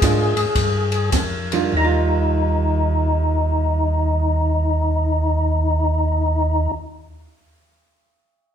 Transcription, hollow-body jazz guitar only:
0.03 0.33 G#3 medium
0.03 0.34 D4 medium
0.03 0.33 F4 medium
1.53 1.71 D#3 soft
1.53 1.73 G3 medium
1.53 1.73 D4 soft
1.53 1.73 F4 medium
1.72 6.70 D#3 medium
1.77 6.75 G3 medium
1.84 6.83 F4 medium

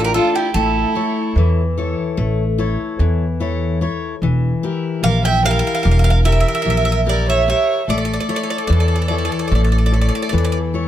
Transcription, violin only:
0.04 0.14 G4 medium
0.14 0.33 F4 medium
0.35 0.54 E4 medium
0.57 1.44 E4 medium
5.05 5.23 A#4 medium
5.25 5.43 E5 medium
5.45 6.22 A#4 medium
6.26 7.03 A#4 medium
7.08 7.27 A#4 medium
7.28 7.47 C#5 medium
7.48 7.86 C#5 medium
7.91 10.71 A4 medium

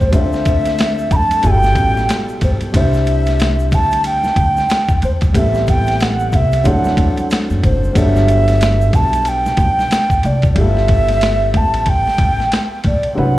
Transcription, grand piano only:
0.00 0.10 C4 soft
0.00 0.13 E4 soft
0.00 0.13 G4 soft
0.00 0.13 C5 medium
0.11 1.39 A3 medium
0.11 1.40 C4 medium
0.11 1.41 D4 medium
0.11 1.41 F4 medium
0.15 1.42 C5 medium
1.41 2.71 B2 medium
1.41 2.70 G3 medium
1.41 2.71 E4 medium
1.41 2.72 F4 medium
1.46 2.72 A4 medium
2.72 5.29 G3 medium
2.72 5.30 C4 soft
2.72 5.31 D4 medium
2.72 5.31 E4 medium
2.76 5.32 C5 medium
5.32 6.61 G3 medium
5.32 6.62 B3 medium
5.32 6.62 C4 medium
5.32 6.63 E4 soft
5.37 6.63 A4 medium
6.64 7.92 F#3 medium
6.64 7.92 C4 medium
6.64 7.93 D4 medium
6.64 7.93 E4 medium
6.64 7.94 A4 medium
7.93 10.52 F#3 medium
7.93 10.51 G3 medium
7.93 10.52 B3 medium
7.93 10.52 D4 medium
7.97 10.53 A4 medium
10.54 13.12 G3 medium
10.54 10.63 A3 soft
10.54 13.13 E4 medium
10.54 13.14 F4 medium
10.59 13.16 B3 medium
10.59 13.14 A4 medium
13.14 13.38 F#3 medium
13.14 13.38 C4 medium
13.14 13.38 D4 medium
13.14 13.38 E4 medium
13.18 13.38 B4 medium

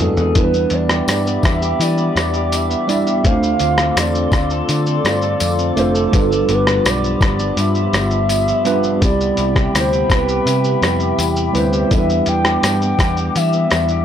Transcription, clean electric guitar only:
0.00 0.36 E3 medium
0.00 0.54 B3 medium
0.00 0.73 D4 medium
0.00 0.17 G#4 medium
0.18 0.43 G#4 medium
0.36 1.78 E3 medium
0.55 1.25 B3 medium
0.73 1.07 D4 medium
0.90 1.60 G4 medium
1.08 1.44 D4 medium
1.26 1.97 B3 medium
1.44 2.16 D4 medium
1.62 2.33 G4 medium
1.80 3.31 E3 medium
1.99 2.69 B3 medium
2.17 2.51 D4 medium
2.34 3.05 G4 medium
2.52 2.87 D4 medium
2.70 3.31 B3 medium
2.87 3.45 D4 medium
3.07 3.32 G4 medium
3.24 4.68 D3 medium
3.42 4.14 C4 medium
3.60 3.96 F4 medium
3.78 4.50 A4 medium
3.96 4.32 F4 medium
4.15 4.86 C4 medium
4.33 5.05 F4 medium
4.51 5.22 A4 medium
4.68 8.18 D3 medium
4.87 5.57 C4 medium
5.05 5.41 F4 medium
5.24 5.93 A4 medium
5.41 5.76 F4 medium
5.59 6.20 C4 medium
5.77 6.52 F4 medium
5.95 6.20 A4 medium
6.12 7.56 G2 medium
6.31 7.02 F3 medium
6.49 6.85 B3 medium
6.67 7.38 D4 medium
6.86 7.22 B3 medium
7.04 7.75 F3 medium
7.22 7.94 B3 medium
7.40 8.11 D4 medium
7.57 9.09 G2 medium
7.76 8.47 F3 medium
7.94 8.30 B3 medium
8.12 8.84 D4 medium
8.30 8.68 B3 medium
8.48 9.09 F3 medium
8.68 9.21 B3 medium
8.86 9.10 D4 medium
9.03 10.46 C3 medium
9.21 9.94 B3 medium
9.39 9.75 E4 medium
9.57 10.29 G4 medium
9.76 10.11 E4 medium
9.94 10.66 B3 medium
10.11 10.84 E4 medium
10.29 11.02 G4 medium
10.48 11.99 C3 medium
10.66 12.11 B3 medium
10.84 11.20 E4 medium
11.02 11.74 G4 medium
11.20 11.56 E4 medium
11.56 12.28 E4 medium
11.74 12.47 G4 medium
11.93 13.36 E3 medium
12.11 12.82 B3 medium
12.29 12.65 D4 medium
12.47 13.17 G4 medium
12.66 13.00 D4 medium
12.83 13.52 B3 medium
13.00 13.72 D4 medium
13.18 13.90 G4 medium
13.37 14.05 E3 medium
13.54 14.05 B3 medium
13.72 14.05 D4 medium
13.91 14.05 G4 medium

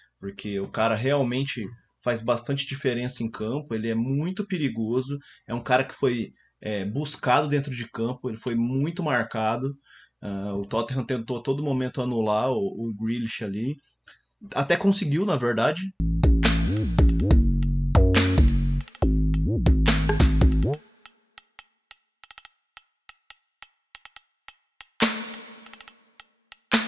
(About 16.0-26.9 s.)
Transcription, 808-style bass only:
16.00 16.21 A1 loud
16.24 16.68 A1 loud
16.66 16.84 A2 loud
16.83 16.98 A1 loud
16.99 17.22 A1 loud
17.20 17.30 A2 loud
17.31 17.92 F#1 loud
17.95 18.36 F#2 loud
18.38 18.79 F#1 loud
19.02 19.47 G#1 loud
19.45 19.57 B2 loud
19.56 19.66 G#1 loud
19.66 20.18 G#1 loud
20.20 20.41 G#1 loud
20.41 20.64 G#1 loud
20.63 20.73 D#3 loud

